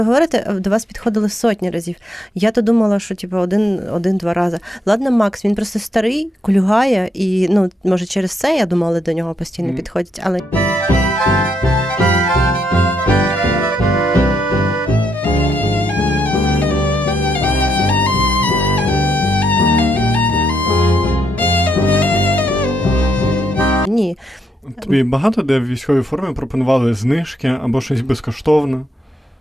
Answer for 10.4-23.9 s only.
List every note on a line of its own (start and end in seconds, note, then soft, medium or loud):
10.52 10.68 G1 medium
10.52 10.68 G2 medium
10.52 10.68 E3 soft
10.52 10.68 B3 soft
10.52 10.68 D4 soft
10.52 10.68 E4 soft
10.52 10.68 G4 medium
10.52 10.88 D5 medium
10.52 10.88 E5 medium
10.52 10.79 B5 medium
10.52 10.80 B5 medium
10.82 10.90 G5 medium
10.89 11.05 C2 medium
10.89 11.05 C3 medium
10.89 11.05 E3 medium
10.89 11.05 G3 medium
10.89 11.05 C4 medium
10.89 11.05 E4 medium
10.89 11.05 G4 medium
10.89 11.15 B5 medium
10.89 11.17 B5 medium
10.93 11.18 E5 medium
10.93 11.42 G5 medium
11.19 11.63 C5 medium
11.19 11.63 E5 medium
11.19 11.44 A5 medium
11.19 11.46 A5 loud
11.26 11.42 G1 medium
11.26 11.42 G2 medium
11.26 11.41 E3 soft
11.26 11.41 G3 soft
11.26 11.41 C4 soft
11.26 11.42 C4 soft
11.26 11.42 E4 soft
11.26 11.42 G4 medium
11.44 11.53 G5 medium
11.62 11.78 C2 medium
11.62 11.78 C3 medium
11.62 11.78 E3 soft
11.62 11.78 G3 soft
11.62 11.78 C4 soft
11.62 11.78 E4 soft
11.62 11.78 G4 medium
11.62 11.97 C5 medium
11.62 11.97 E5 medium
11.62 11.88 A5 medium
11.62 11.92 A5 medium
11.90 11.94 G5 medium
11.90 11.95 G5 medium
11.98 12.14 F2 medium
11.98 12.14 F3 medium
11.98 12.14 G3 medium
11.98 12.14 C4 medium
11.98 12.14 F4 medium
11.98 12.14 G4 medium
11.98 12.28 F5 medium
11.98 12.50 G5 medium
11.98 12.24 B5 medium
11.98 12.27 B5 loud
12.27 12.73 C5 medium
12.27 12.72 F5 medium
12.27 12.51 A5 medium
12.27 12.55 A5 medium
12.34 12.50 C2 medium
12.34 12.50 C3 medium
12.34 12.50 F3 medium
12.34 12.50 G3 soft
12.34 12.50 C4 soft
12.34 12.51 C4 soft
12.34 12.50 F4 soft
12.34 12.50 G4 soft
12.34 12.51 G4 medium
12.54 12.62 G5 medium
12.71 12.86 F2 medium
12.71 12.86 F3 medium
12.71 12.86 G3 soft
12.71 12.86 C4 soft
12.71 12.86 F4 soft
12.71 12.86 G4 medium
12.71 12.87 G4 medium
12.71 12.97 F5 medium
12.71 12.98 F5 medium
12.75 13.07 C5 medium
12.98 13.02 E5 medium
12.98 13.04 E5 medium
13.07 13.22 G1 medium
13.07 13.22 G2 medium
13.07 13.22 F3 medium
13.07 13.22 B3 medium
13.07 13.23 D4 medium
13.07 13.22 F4 medium
13.07 13.22 G4 medium
13.07 13.23 G4 medium
13.07 13.35 B4 medium
13.07 13.35 D5 medium
13.07 13.32 G5 medium
13.07 13.33 G5 medium
13.33 13.79 B4 medium
13.33 13.70 D5 medium
13.33 13.59 F5 medium
13.33 13.60 F5 medium
13.43 13.58 D2 medium
13.43 13.58 D3 medium
13.43 13.58 F3 medium
13.43 13.58 B3 soft
13.43 13.58 D4 soft
13.43 13.58 F4 soft
13.43 13.58 G4 medium
13.43 13.59 G4 medium
13.61 13.69 E5 medium
13.61 13.71 E5 medium
13.71 13.75 D5 medium
13.78 13.94 G1 medium
13.78 13.94 G2 medium
13.78 13.94 F3 soft
13.78 13.94 B3 soft
13.78 13.94 D4 soft
13.78 14.85 D4 medium
13.78 13.94 F4 soft
13.78 14.14 F4 soft
13.78 13.94 G4 medium
13.78 13.95 G4 medium
13.78 14.83 B4 medium
13.78 14.85 B4 medium
14.14 14.30 C2 medium
14.14 14.30 C3 medium
14.14 14.30 E3 medium
14.14 14.30 G3 medium
14.14 14.30 C4 medium
14.14 14.30 E4 medium
14.14 14.30 G4 medium
14.14 14.31 G4 medium
14.51 14.66 G1 medium
14.51 14.67 G1 medium
14.51 14.67 G2 medium
14.51 14.67 E3 soft
14.51 14.67 G3 soft
14.51 14.66 C4 soft
14.51 14.67 C4 soft
14.51 14.67 E4 soft
14.51 14.67 G4 soft
14.51 14.67 G4 medium
14.87 15.03 A1 medium
14.87 15.03 A2 medium
14.87 15.03 E3 soft
14.87 15.03 A3 soft
14.87 15.03 C#4 soft
14.87 15.03 G4 medium
14.87 15.03 G4 soft
14.87 15.13 E5 medium
15.15 15.26 D#5 medium
15.23 15.59 D2 medium
15.23 15.59 D3 medium
15.23 15.58 F3 medium
15.23 15.59 G#3 medium
15.23 15.59 D4 medium
15.23 15.59 F4 medium
15.23 15.60 G#4 medium
15.23 15.52 F5 medium
15.52 15.91 F5 medium
15.59 15.95 G#1 medium
15.59 15.95 G#1 soft
15.59 15.95 G#2 soft
15.59 15.93 F3 soft
15.59 15.95 G#3 soft
15.59 15.95 D4 soft
15.59 15.96 D4 soft
15.59 15.95 F4 soft
15.59 15.96 G#4 soft
15.90 16.27 G#5 medium
15.95 16.31 D2 soft
15.95 16.31 D2 medium
15.95 16.29 D3 soft
15.95 16.30 F3 soft
15.95 16.31 G#3 soft
15.95 16.32 G#3 soft
15.95 16.32 D4 soft
15.95 16.32 F4 soft
15.99 16.32 G#4 soft
16.26 16.63 G5 medium
16.31 16.67 D2 medium
16.31 16.66 D3 medium
16.31 16.67 G3 medium
16.31 16.67 B3 medium
16.31 16.68 B3 medium
16.31 16.68 D4 medium
16.31 16.68 G4 medium
16.62 16.73 D#5 medium
16.67 17.03 D2 soft
16.67 17.03 D2 medium
16.67 17.02 D3 soft
16.67 17.03 G3 soft
16.67 17.03 B3 soft
16.67 17.04 B3 soft
16.67 17.04 D4 soft
16.67 17.04 G4 medium
16.67 17.04 G4 soft
16.71 17.09 D5 medium
17.03 17.39 D2 soft
17.03 17.40 D2 medium
17.03 17.39 D3 soft
17.03 17.39 G3 soft
17.03 17.40 B3 soft
17.03 17.40 D4 soft
17.03 17.40 G4 soft
17.08 17.37 G5 medium
17.35 17.45 F5 medium
17.39 17.76 C2 medium
17.39 17.76 C3 medium
17.39 17.74 D#3 medium
17.39 17.75 G3 medium
17.39 17.76 C4 medium
17.39 17.76 D#4 medium
17.39 17.76 G4 medium
17.44 17.77 G4 medium
17.44 17.70 G5 loud
17.70 17.91 G5 medium
17.75 18.12 G1 medium
17.75 18.12 G2 soft
17.75 18.10 D#3 soft
17.75 18.11 G3 soft
17.75 18.12 C4 soft
17.75 18.12 D#4 soft
17.75 18.12 G4 soft
17.75 18.13 G4 soft
17.89 18.07 A#5 medium
18.06 18.44 C6 loud
18.12 18.48 C2 soft
18.12 18.48 C2 medium
18.12 18.48 C3 soft
18.12 18.47 D#3 soft
18.12 18.47 G3 soft
18.12 18.48 C4 soft
18.12 18.48 D#4 soft
18.12 18.48 G4 medium
18.12 18.49 G4 soft
18.43 18.79 B5 medium
18.47 18.84 G1 medium
18.47 18.85 G1 medium
18.47 18.84 G2 medium
18.47 18.82 D3 medium
18.47 18.83 G3 medium
18.47 18.84 B3 medium
18.47 18.84 B3 soft
18.47 18.84 D4 medium
18.47 18.84 G4 medium
18.51 18.85 G4 medium
18.78 18.89 G#5 medium
18.83 19.20 D2 soft
18.83 19.21 D2 medium
18.83 18.85 D3 soft
18.83 19.19 D3 soft
18.83 19.20 G3 soft
18.83 19.20 B3 soft
18.83 19.21 B3 soft
18.83 19.20 D4 soft
18.83 19.20 G4 soft
18.88 19.21 G4 soft
18.88 19.44 G5 medium
19.20 19.57 G1 soft
19.20 19.57 G1 medium
19.20 19.57 G2 soft
19.20 19.56 D3 soft
19.20 19.57 G3 soft
19.20 19.57 B3 soft
19.20 19.57 D4 soft
19.20 19.57 G4 soft
19.20 19.58 G4 soft
19.42 19.81 A#5 loud
19.57 19.94 D#2 medium
19.57 19.59 D#3 medium
19.57 19.92 D#3 medium
19.57 19.93 G3 medium
19.57 19.93 A#3 medium
19.57 19.94 A#3 medium
19.57 19.93 D#4 medium
19.57 19.93 G4 medium
19.61 19.95 G4 medium
19.79 19.98 F5 medium
19.93 20.29 A#1 soft
19.93 20.30 A#1 medium
19.93 20.29 A#2 soft
19.93 20.28 D#3 soft
19.93 20.29 G3 soft
19.93 20.29 A#3 soft
19.93 20.30 A#3 soft
19.93 20.29 D#4 soft
19.93 20.29 G4 soft
19.93 20.30 G4 soft
19.93 20.16 G5 medium
20.15 20.31 A#5 medium
20.30 20.66 D#2 medium
20.30 20.66 D#2 soft
20.30 20.66 D#3 soft
20.30 20.65 G3 soft
20.30 20.65 A#3 soft
20.30 20.66 A#3 soft
20.30 20.66 D#4 soft
20.30 20.66 G4 medium
20.30 20.67 G4 soft
20.30 20.51 A#5 medium
20.49 21.03 C6 medium
20.66 21.01 F2 medium
20.66 21.02 F2 medium
20.66 20.67 F3 medium
20.66 21.01 F3 medium
20.66 21.02 G#3 medium
20.66 21.01 C4 medium
20.66 21.02 C4 medium
20.66 21.01 F4 medium
20.66 21.01 G#4 medium
20.66 21.03 G#4 medium
21.02 21.38 C2 soft
21.02 21.38 C2 medium
21.02 21.38 C3 soft
21.02 21.36 F3 soft
21.02 21.37 G#3 soft
21.02 21.37 C4 soft
21.02 21.38 C4 soft
21.02 21.37 F4 soft
21.02 21.37 G#4 medium
21.06 21.39 G#4 soft
21.38 21.74 F2 soft
21.38 21.74 F2 medium
21.38 21.39 F3 soft
21.38 21.74 F3 medium
21.38 21.73 G#3 soft
21.38 21.73 C4 soft
21.38 21.74 C4 soft
21.38 21.73 F4 soft
21.38 21.73 G#4 medium
21.38 21.68 F5 loud
21.42 21.75 G#4 soft
21.66 21.84 D#5 medium
21.74 22.10 G1 medium
21.74 22.10 G2 medium
21.74 22.08 D#3 medium
21.74 22.09 G3 medium
21.74 22.09 C4 medium
21.74 22.10 C4 medium
21.74 22.09 D#4 medium
21.74 22.09 G4 medium
21.74 22.11 G4 medium
21.85 22.04 D#5 loud
22.02 22.40 F5 loud
22.10 22.46 G1 medium
22.10 22.46 G2 medium
22.10 22.45 D#3 soft
22.10 22.46 G3 soft
22.10 22.45 C4 soft
22.10 22.46 C4 soft
22.10 22.45 D#4 soft
22.10 22.46 G4 soft
22.14 22.47 G4 soft
22.38 22.49 D#5 medium
22.46 22.82 G1 medium
22.46 22.82 G1 soft
22.46 22.82 G2 soft
22.46 22.81 D3 soft
22.46 22.82 G3 soft
22.46 22.82 B3 soft
22.46 22.83 B3 soft
22.46 22.82 D4 soft
22.46 22.82 G4 medium
22.46 22.67 D5 medium
22.50 22.84 G4 soft
22.65 23.56 C5 medium
22.82 23.19 C2 medium
22.82 23.19 C3 medium
22.82 23.17 D#3 medium
22.82 23.18 G3 medium
22.82 23.18 C4 medium
22.82 23.19 C4 medium
22.82 23.18 D#4 medium
22.82 23.18 G4 medium
22.86 23.20 G4 medium
23.18 23.55 G1 medium
23.18 23.55 G1 soft
23.18 23.55 G2 soft
23.18 23.54 D#3 soft
23.18 23.55 G3 soft
23.18 23.54 C4 soft
23.18 23.55 C4 soft
23.18 23.54 D#4 soft
23.18 23.55 G4 soft
23.22 23.56 G4 soft
23.55 23.85 C2 medium
23.55 23.85 C2 soft
23.55 23.85 C3 soft
23.55 23.85 D#3 soft
23.55 23.85 G3 soft
23.55 23.85 C4 soft
23.55 23.85 C4 medium
23.55 23.85 D#4 soft
23.55 23.85 D#4 medium
23.55 23.85 G4 soft
23.55 23.83 G4 medium
23.55 23.85 G4 soft
23.55 23.82 G5 medium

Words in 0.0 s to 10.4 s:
говорите, е, до вас підходили сотні разів. Я то думала, що типу, один, один-два рази. Ладно, Макс, він просто старий, кулюгає, і ну, може через це я думала, до нього постійно mm. підходять, але